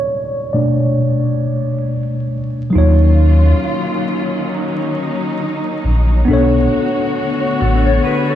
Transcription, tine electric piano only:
0.00 0.56 C#5 loud
0.00 0.53 D5 medium
0.53 1.82 B2 medium
0.53 1.82 A3 medium
0.53 1.83 D4 medium
0.53 2.26 D5 medium
2.70 6.21 F#3 medium
2.70 6.23 D#4 medium
2.75 6.24 F4 medium
2.75 6.25 C#5 medium
6.25 8.35 B3 medium
6.25 8.35 D4 medium
6.31 8.35 A4 medium
6.31 8.35 C#5 medium

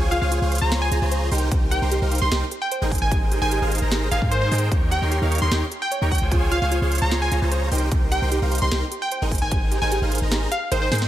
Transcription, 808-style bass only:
0.00 0.20 C#2 loud
0.22 0.40 C#2 loud
0.42 0.60 C#2 loud
0.62 0.90 C#2 loud
0.91 1.00 C#2 loud
1.02 1.30 C#2 medium
1.31 1.50 C2 loud
1.52 1.80 C2 loud
1.82 2.00 C2 medium
2.02 2.20 C2 loud
2.22 2.30 C2 loud
2.32 2.43 C2 loud
2.82 3.00 G#1 loud
3.02 3.40 G#1 loud
3.42 3.60 G#1 loud
3.62 3.80 G#1 loud
3.82 4.10 G#1 loud
4.11 4.20 G#1 loud
4.22 4.50 G#2 loud
4.51 4.70 G#2 loud
4.72 5.00 D#2 loud
5.02 5.20 D#2 medium
5.22 5.40 D#2 loud
5.42 5.50 D#2 loud
5.51 5.63 D#2 medium
6.02 6.20 D#2 loud
6.22 6.60 C#2 loud
6.62 6.80 C#2 medium
6.82 7.00 C#2 loud
7.02 7.30 C#2 loud
7.32 7.40 C#2 loud
7.42 7.70 C#2 loud
7.71 7.90 C2 medium
7.92 8.20 C2 loud
8.22 8.40 C2 loud
8.42 8.60 C2 loud
8.62 8.70 C2 loud
8.72 8.83 C2 loud
9.22 9.40 G#1 loud
9.42 9.80 G#1 loud
9.82 10.00 G#1 medium
10.02 10.20 G#1 loud
10.22 10.47 G#1 loud
10.71 10.90 G#1 medium
10.91 11.08 G#2 loud

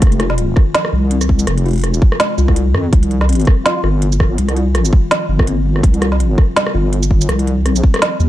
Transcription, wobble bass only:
0.02 0.55 F1 loud
0.93 1.46 C2 loud
1.47 2.00 F1 loud
2.38 2.73 C2 loud
2.74 2.91 F2 medium
2.93 3.46 C2 loud
3.84 4.37 G1 loud
4.39 4.92 C2 loud
5.29 5.82 G1 loud
5.83 6.37 C2 loud
6.75 7.28 G1 loud
7.29 7.82 C2 medium
8.20 8.29 D#2 loud

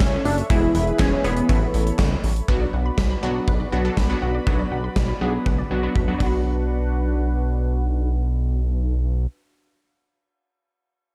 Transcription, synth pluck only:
0.00 0.22 E3 medium
0.00 0.22 A3 medium
0.00 0.22 E4 medium
0.00 0.22 F#4 medium
0.50 0.92 E3 medium
0.50 0.92 G#3 medium
0.50 0.92 B3 medium
0.50 0.92 E4 medium
0.50 0.92 G#4 medium
1.00 1.20 E3 medium
1.00 1.20 G#3 medium
1.00 1.20 B3 medium
1.00 1.20 E4 medium
1.00 1.20 G#4 medium
1.24 1.48 E3 medium
1.24 1.49 G#3 medium
1.24 1.48 B3 medium
1.24 1.48 E4 medium
1.24 1.49 G#4 medium
1.49 2.32 E3 medium
1.49 2.32 A3 medium
1.49 2.32 B3 medium
1.49 2.32 C#4 medium
1.49 2.32 E4 medium
2.48 3.11 F#3 medium
2.48 3.11 B3 medium
2.48 3.11 D4 medium
2.48 3.11 F#4 loud
3.23 3.64 F#3 medium
3.23 3.64 B3 medium
3.23 3.64 D4 medium
3.23 3.64 F#4 loud
3.72 3.83 F#3 medium
3.72 3.83 B3 medium
3.72 3.83 D4 medium
3.72 3.83 F#4 loud
3.85 4.06 F#3 medium
3.85 4.06 B3 medium
3.85 4.06 D4 medium
3.85 4.06 A4 loud
4.10 4.41 F#3 medium
4.10 4.41 B3 medium
4.10 4.41 D4 medium
4.10 4.41 F#4 loud
4.47 5.09 F#3 medium
4.47 5.09 B3 medium
4.47 5.09 D4 medium
4.47 5.09 F#4 loud
5.21 5.63 F#3 medium
5.21 5.63 B3 medium
5.21 5.63 D4 medium
5.21 5.63 G#4 medium
5.71 5.81 F#3 medium
5.71 5.81 B3 medium
5.71 5.81 D4 medium
5.71 5.81 F#4 loud
5.83 6.04 F#3 medium
5.83 6.04 B3 medium
5.83 6.04 D4 medium
5.83 6.04 F#4 medium
6.08 6.17 F#3 medium
6.08 6.18 B3 medium
6.08 6.20 D4 medium
6.08 6.20 F#4 loud
6.18 9.24 F#3 medium
6.18 9.26 B3 medium
6.18 9.27 D4 medium
6.22 9.28 F#4 medium

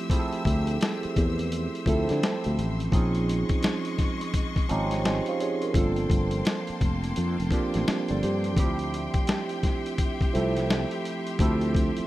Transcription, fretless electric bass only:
0.46 0.76 D2 loud
1.05 muted fretless electric bass stroke soft
1.18 1.66 E2 medium
1.87 2.06 D2 medium
2.11 2.21 D3 loud
2.46 2.56 D2 medium
2.59 2.88 A1 medium
2.93 3.42 A#1 loud
3.51 muted fretless electric bass stroke soft
4.71 5.19 G#1 medium
5.75 6.05 G1 loud
6.11 6.41 G1 loud
6.70 muted fretless electric bass stroke soft
6.82 7.12 F1 medium
7.17 7.36 F2 medium
7.40 7.50 F1 medium
7.75 7.86 A1 medium
8.10 8.21 G1 medium
8.23 8.58 G2 medium
8.58 9.07 D2 loud
9.15 muted fretless electric bass stroke soft
10.35 10.84 C2 medium
11.40 11.89 D2 loud
11.99 muted fretless electric bass stroke soft

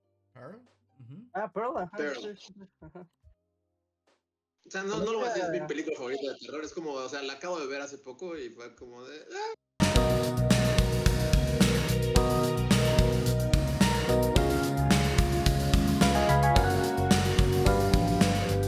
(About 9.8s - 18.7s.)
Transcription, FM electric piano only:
9.80 9.94 D#5 medium
9.80 9.97 A#5 medium
9.95 10.74 B2 medium
9.95 12.11 B3 medium
9.95 12.12 F#4 medium
9.95 12.12 A#4 medium
9.95 12.13 D#5 medium
12.15 12.95 B2 medium
12.15 14.04 B3 medium
12.15 14.05 F#4 medium
12.15 14.05 A#4 medium
12.15 14.06 D#5 medium
13.81 14.32 A#5 medium
14.08 14.36 B3 medium
14.08 14.36 F#4 medium
14.08 14.36 A#4 medium
14.08 14.37 D#5 medium
14.35 15.15 C#3 medium
14.35 16.52 C#4 medium
14.35 16.52 F4 medium
14.35 16.53 G#4 medium
14.35 15.99 F5 medium
16.02 16.15 B4 medium
16.02 16.14 F5 medium
16.15 16.28 D#5 medium
16.15 16.28 G#5 medium
16.29 16.42 F5 medium
16.29 16.42 B5 medium
16.43 16.69 G#5 medium
16.43 16.69 C#6 medium
16.55 17.64 C#4 medium
16.55 17.64 F#4 medium
16.55 17.64 A#4 medium
16.55 16.63 F5 medium
16.64 17.68 F#5 medium
17.65 18.45 G2 medium
17.65 18.68 D4 medium
17.65 18.68 G4 medium
17.65 18.68 B4 medium
17.65 18.68 F5 medium

